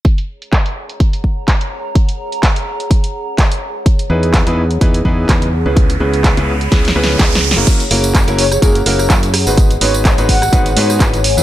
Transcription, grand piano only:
X:1
M:4/4
L:1/16
Q:"Swing 16ths" 1/4=126
K:G#m
V:1 name="Grand piano"
z16 | z16 | z2 [E,B,DEGB]3 [E,B,DEGB] z2 [E,B,DEGB] z [E,B,DEGB]2 [C,B,DEGB] z2 [C,B,CEGB]- | [C,B,CEGB] z [C,B,CEGB]3 [C,B,CEGB] z2 [C,B,CEGB] z [C,B,CEGB]2 [C,B,CEGB] z2 [A,CEFA]- |
[A,CEFA] z [A,CEFA]3 [A,CEFA] z2 [A,CEFA] z [A,CEFA]2 [A,EFA] z2 [G,,B,DFGB]- | [G,,B,DFGB] z [G,,B,DFGB]3 [G,,B,DFGB] z2 [G,,B,DFGB] z [G,,B,DFGB]2 [E,B,DFGB] z2 [E,B,DEGB] |]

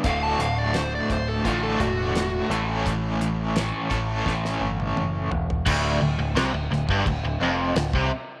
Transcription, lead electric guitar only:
X:1
M:4/4
L:1/16
Q:1/4=86
K:Amix
V:1 name="Lead electric guitar"
=f a f d =c d c A =F A ^F4 z2 | z16 | z16 |]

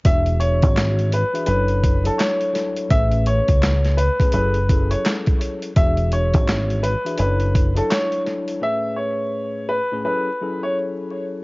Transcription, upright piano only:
X:1
M:4/4
L:1/16
Q:"Swing 16ths" 1/4=84
K:Emix
V:1 name="Upright piano"
e2 c4 B2 B3 A c2 z2 | e2 c4 B2 B3 c z4 | e2 c4 B2 B3 A c2 z2 | e2 c4 B2 B3 c z4 |]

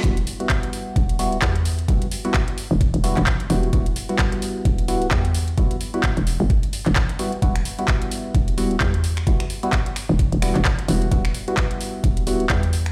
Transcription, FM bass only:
X:1
M:4/4
L:1/16
Q:"Swing 16ths" 1/4=130
K:Em
V:1 name="FM bass" clef=bass
E,,,2 z6 E,,,4 E,,4 | F,,, z6 E,,,2 E,,,2 E,,, z2 E,,,2 | E,,,2 z6 E,,,4 E,,4 | F,,, z4 E,,,2 G,,,2 z2 E,,, z4 |
E,,,2 z6 E,,,4 E,,4 | F,,, z6 E,,,2 E,,,2 E,,, z2 E,,,2 | E,,,2 z6 E,,,4 E,,4 |]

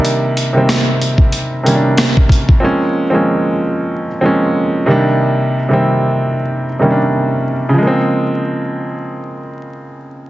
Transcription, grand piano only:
X:1
M:4/4
L:1/16
Q:"Swing 16ths" 1/4=93
K:Bbdor
V:1 name="Grand piano" clef=bass
[C,E,G,B,=D]2 z [C,E,G,B,C]6 z [C,E,G,B,_D=D]4- [C,E,G,B,_D=D] z | [F,A,B,CD]3 [F,A,B,CD]6 z [F,A,B,CD]4 [C,E,G,B,=D]2- | [C,E,G,B,=D]2 z [C,E,G,B,C]6 z [C,E,G,B,_D=D]4- [C,E,G,B,_D=D] z | [D,F,A,B,C]16 |]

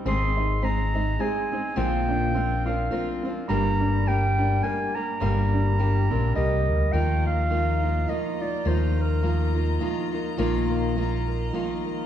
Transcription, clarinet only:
X:1
M:3/4
L:1/8
Q:"Swing" 1/4=104
K:Eb
V:1 name="Clarinet"
c'2 b2 a2 | g3 f2 z | b2 g2 a b- | b4 e2 |
g f3 e d | c B2 z3 | z6 |]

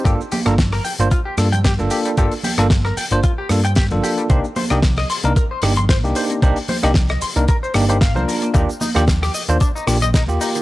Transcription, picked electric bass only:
X:1
M:4/4
L:1/16
Q:"Swing 16ths" 1/4=113
K:Gm
V:1 name="Picked electric bass" clef=bass
G,,, z2 G,,,2 z2 G,,, z2 G,,3 G,,, z2 | G,,, z2 G,,,2 z2 G,,, z2 G,,3 G,,, z2 | C,, z2 C,,2 z2 C,, z2 G,,,3 C,, z2 | C,, z2 C,,2 z2 C,, z2 G,,,3 C,, z2 |
E,, z2 E,,2 z2 E,, z2 B,,,3 E,, z2 |]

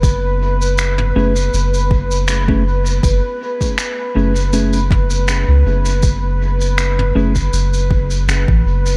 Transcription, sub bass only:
X:1
M:4/4
L:1/16
Q:"Swing 16ths" 1/4=80
K:Bdor
V:1 name="Sub bass" clef=bass
F,,,6 F,,,2 F,,,8 | F,,, z4 z F,,,6- F,,, C,, F,,,2- | F,,,6 F,,,2 F,,,4 F,,, A,,, F,,,2 |]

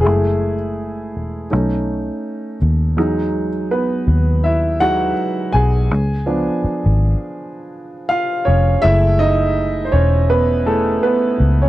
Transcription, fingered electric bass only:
X:1
M:4/4
L:1/16
Q:"Swing 16ths" 1/4=82
K:F#dor
V:1 name="Fingered electric bass" clef=bass
F,,,6 E,,,2 B,,,4 z2 D,,2 | E,,6 D,,6 z2 B,,,2 | C,,4 z G,,,2 z6 z ^E,,,2 | F,,,6 E,,,6 z2 C,,2 |]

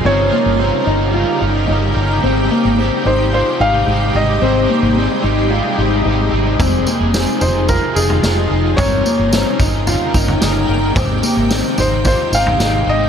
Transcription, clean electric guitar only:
X:1
M:4/4
L:1/8
Q:1/4=110
K:Ab
V:1 name="Clean electric guitar"
C B, C E F E E2 | C B, C E F E E2 | C B, C E F E E2 | C B, C E F E E2 |
C B, C E F E E2 | C B, C E F E E2 |]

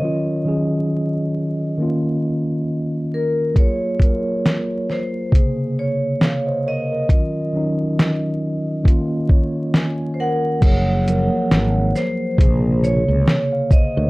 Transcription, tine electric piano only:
X:1
M:4/4
L:1/16
Q:"Swing 16ths" 1/4=68
K:Gblyd
V:1 name="Tine electric piano"
[Bd] z12 z3 | z12 [df] [ce] [Bd] B- | B z8 z d2 a4 | z12 z [df] [ce] [Bd] |]
V:2 name="Tine electric piano"
[E,G,DF]2 [E,G,DA]6 [E,B,DF]6- [E,B,DF] z | [G,B,FA]2 [G,B,FB]6 [C,D,B,A]6- [C,D,B,A] z | [E,G,DF]2 [E,G,DE]6 [E,B,DF]6- [E,B,DF] z | [F,G,B,A]2 [F,G,B,B]6 [C,D,B,A]6- [C,D,B,A] z |]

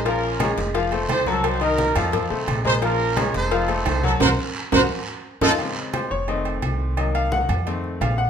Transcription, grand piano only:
X:1
M:4/4
L:1/8
Q:1/4=173
K:Fphr
V:1 name="Grand piano"
[F,Ff]2 [A,AB]2 [F,Ff] [=A,=Ac]2 [G,GB]- | [G,GB] [E,Ee]2 [F,Ff]2 [=A,=Ac]2 [_A,_AB] | [F,Ff]2 [A,AB]2 [F,Ff] [=A,=Ac]2 [G,GB] | [GBc] z2 [GBc] z3 [EF=A] |
z2 c d e z3 | e f g z3 f g |]
V:2 name="Grand piano" clef=bass
z8 | z8 | z8 | z8 |
[D,A,C]3 z [E,=A,C]4 | [E,G,B,]3 z [E,=A,C]3 z |]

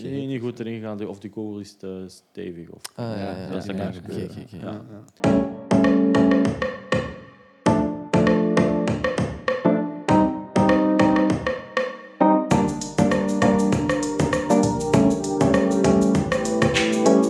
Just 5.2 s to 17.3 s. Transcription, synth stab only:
X:1
M:4/4
L:1/16
Q:"Swing 16ths" 1/4=99
K:Gm
V:1 name="Synth stab"
[G,A,^C] z2 [G,A,C]3 [G,A,C]2 z8 | [F,A,D] z2 [F,A,D]3 [F,A,D]2 z4 z [F,A,D] z2 | [G,CE] z2 [G,CE]3 [G,CE]2 z6 [G,CE] z | [G,B,D] z2 [G,B,D]3 [G,B,D]2 z4 z [G,B,D] z2 |
[G,A,^C] z2 [G,A,C]3 [G,A,C]2 z6 [G,A,C] z |]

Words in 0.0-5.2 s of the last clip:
gegeven. niet goed erin gaan, of die kogel is te stevig. Of, Ah, ja, Ja, ja, ja, dat ja, kan ja, gebeuren. In